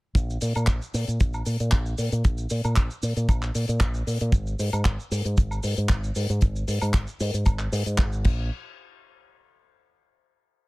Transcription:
0.15 A#1, kick, closed hi-hat, shaker
0.30 shaker
0.41 A#2, open hi-hat, shaker
0.55 A#2, closed hi-hat, high woodblock, shaker
0.67 A#1, kick, clap, closed hi-hat, shaker
0.82 shaker
0.94 A#2, open hi-hat, shaker
1.07 A#2, closed hi-hat, shaker
1.20 A#1, kick, closed hi-hat, shaker
1.33 high woodblock, shaker
1.45 A#2, open hi-hat, shaker
1.60 A#2, closed hi-hat, shaker
1.71 A#1, kick, clap, closed hi-hat, shaker
1.86 shaker
1.98 A#2, open hi-hat, shaker
2.12 A#2, closed hi-hat, shaker
2.24 A#1, kick, closed hi-hat, shaker
2.38 shaker
2.50 A#2, open hi-hat, shaker
2.64 A#2, closed hi-hat, high woodblock, shaker
2.76 A#1, kick, clap, closed hi-hat, shaker
2.91 shaker
3.03 A#2, open hi-hat, shaker
3.17 A#2, closed hi-hat, shaker
3.29 A#1, kick, closed hi-hat, high woodblock, shaker
3.42 clap, shaker
3.55 A#2, open hi-hat, shaker
3.68 A#2, closed hi-hat, shaker
3.80 A#1, kick, clap, closed hi-hat, shaker
3.94 shaker
4.07 A#2, open hi-hat, shaker
4.20 A#2, closed hi-hat, shaker
4.32 G#1, kick, closed hi-hat, shaker
4.47 shaker
4.59 G#2, open hi-hat, shaker
4.73 G#2, closed hi-hat, high woodblock, shaker
4.85 G#1, kick, clap, closed hi-hat, shaker
5.00 shaker
5.11 G#2, open hi-hat, shaker
5.25 G#2, closed hi-hat, shaker
5.37 G#1, kick, closed hi-hat, shaker
5.51 high woodblock, shaker
5.63 G#2, open hi-hat, shaker
5.77 G#2, closed hi-hat, shaker
5.89 G#1, kick, clap, closed hi-hat, shaker
6.04 shaker
6.15 G#2, open hi-hat, shaker
6.29 G#2, closed hi-hat, shaker
6.41 G#1, kick, closed hi-hat, shaker
6.56 shaker
6.68 G#2, open hi-hat, shaker
6.81 G#2, closed hi-hat, high woodblock, shaker
6.94 G#1, kick, clap, closed hi-hat, shaker
7.07 shaker
7.20 G#2, open hi-hat, shaker
7.34 G#2, closed hi-hat, shaker
7.46 G#1, kick, closed hi-hat, high woodblock, shaker
7.59 clap, shaker
7.72 G#2, open hi-hat, shaker
7.86 G#2, closed hi-hat, shaker
7.98 G#1, kick, clap, closed hi-hat, shaker
8.12 shaker
8.24 A#1, kick, crash

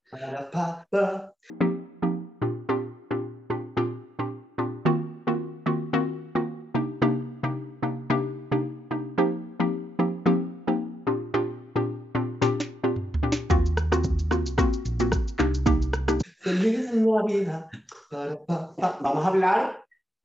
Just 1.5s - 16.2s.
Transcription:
1.61 F3 A#3 C4 D#4 G4
2.02 F3 A#3 C4 D#4 G4
2.42 A#2 C4 D4 F4 G4
2.69 A#2 C4 D4 F4 G4
3.11 A#2 C4 D4 F4 G4
3.50 A#2 C4 D4 F4 G4
3.77 A#2 C4 D4 F4 G4
4.19 A#2 C4 D4 F4 G4
4.58 A#2 C4 D4 F4 G4
4.85 D#3 A#3 C4 F4 F#4
5.27 D#3 A#3 C4 F4 F#4
5.66 D#3 A#3 C4 F4 F#4
5.93 D#3 A#3 C4 F4 F#4
6.35 D#3 A#3 C4 F4 F#4
6.74 C3 A#3 D4 D#4 G4
7.02 C3 A#3 D4 D#4 G4
7.43 C3 A#3 D4 D#4 G4
7.82 C3 A#3 D4 D#4 G4
8.10 C3 A#3 D4 D#4 G4
8.51 C3 A#3 D4 D#4 G4
8.91 C3 A#3 D4 D#4 G4
9.18 F3 A#3 C4 D#4 G4
9.60 F3 A#3 C4 D#4 G4
9.99 F3 A#3 C4 D#4 G4
10.26 F3 A#3 C4 D#4 G4
10.67 F3 A#3 C4 D#4 G4
11.07 A#2 C4 D4 F4 G4
11.34 A#2 C4 D4 F4 G4
11.76 A#2 C4 D4 F4 G4
12.15 A#2 C4 D4 F4 G4
12.41 A#2 C4 D4 F4 G4, snare
12.60 snare
12.83 A#2 C4 D4 F4 G4
12.96 mid tom
13.14 floor tom
13.23 A#2 C4 D4 F4 G4
13.32 snare
13.50 D#2 A#3 C4 F4 F#4, kick, shaker
13.66 shaker
13.77 cross-stick, shaker
13.92 A#3 C4 F4 F#4, cross-stick, shaker
14.04 kick, shaker
14.19 shaker
14.31 A#3 C4 F4 F#4, cross-stick, shaker
14.46 C2, shaker
14.58 A#3 C4 F4 F#4, kick, cross-stick, shaker
14.73 shaker
14.85 A#1, shaker
15.00 A#3 C4 F4 F#4, shaker
15.12 kick, cross-stick, shaker
15.28 shaker
15.39 C2 A#3 D4 D#4 G4, clap, shaker
15.54 shaker
15.66 A#3 D4 D#4 G4, kick, shaker
15.82 shaker
15.93 cross-stick, shaker
16.08 A#3 D4 D#4 G4, cross-stick, shaker
16.20 shaker

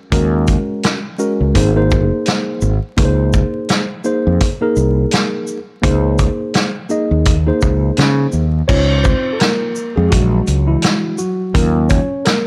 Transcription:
0.12 D#2 G#3 C#4 F#4 A#4, kick, closed hi-hat
0.47 kick, closed hi-hat, shaker
0.83 snare, closed hi-hat
1.18 G#3 C#4 F#4 A#4, shaker
1.41 C#2
1.54 G#1 A#3 D#4 G#4 C5, kick, closed hi-hat
1.76 A#3 D#4 G#4 C5
1.91 kick, shaker
2.26 snare, closed hi-hat
2.61 G#1, shaker
2.97 C#2 A#3 D#4 G#4 B4, kick, closed hi-hat
3.05 C5
3.33 kick, shaker
3.69 snare, closed hi-hat
4.04 A#3 D#4 G#4 C5, shaker
4.27 F2
4.40 kick, closed hi-hat
4.61 A#3 D#4 G#4 A#4
4.76 C2, shaker
5.11 snare, closed hi-hat
5.47 shaker
5.82 C#2 A#3 D#4 G#4 C5, kick, closed hi-hat
6.18 kick, closed hi-hat, shaker
6.54 snare, closed hi-hat
6.89 A#3 D#4 G#4 D#5, shaker
7.11 D#2
7.25 kick, closed hi-hat
7.46 A#3 D#4 G#4 C5
7.61 C#2, kick, shaker
7.97 C#3, snare, closed hi-hat
8.32 D#2, shaker
8.68 C#2 C#4 D#4 F4 C5 C#5, kick, crash
9.04 C4 C5, kick, shaker
9.33 A4
9.39 A#3 A#4, snare, closed hi-hat
9.76 shaker
9.96 F2 G#3 G#4
10.10 A#1 F#3 G#3 D4 F#4, kick, closed hi-hat
10.47 C#2, closed hi-hat, shaker
10.68 E3 E4
10.82 snare, closed hi-hat
11.18 F#3 F#4, shaker
11.54 D#2 F#3 A#3 C#4 F4 A#4, kick, closed hi-hat
11.89 C#4 C#5, kick, closed hi-hat, shaker
12.25 A#3 A#4, snare, closed hi-hat

